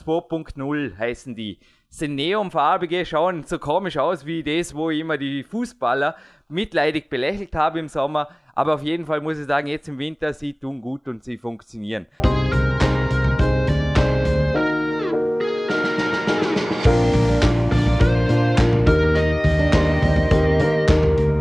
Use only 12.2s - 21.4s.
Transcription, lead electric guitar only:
X:1
M:4/4
L:1/8
Q:1/4=104
K:Eb
V:1 name="Lead electric guitar"
A B3 c d c2 | B2 z A B3 z | z3 d c2 z B | e6 z2 |]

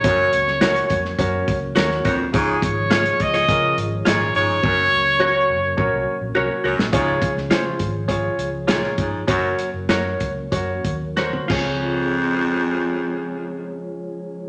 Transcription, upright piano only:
X:1
M:4/4
L:1/8
Q:1/4=104
K:Db
V:1 name="Upright piano"
[DGBd] z [DGBd] z [DGBd] z [DGBd] z | [DFAd] z [DFAd] z [DFAB] z [DFAe] z | [DGBd] z [DGBd] z [DGBd] z [DGBd] z | [FAd] z [FAc] z [FAd] z [FAd] z |
[GBd] z [GBd] z [GBd] z [GBc] [FAd]- | [FAd]8 |]
V:2 name="Upright piano" clef=bass
z8 | D,3 z4 z | z8 | D,3 z4 z |
z6 z D,,- | D,,8 |]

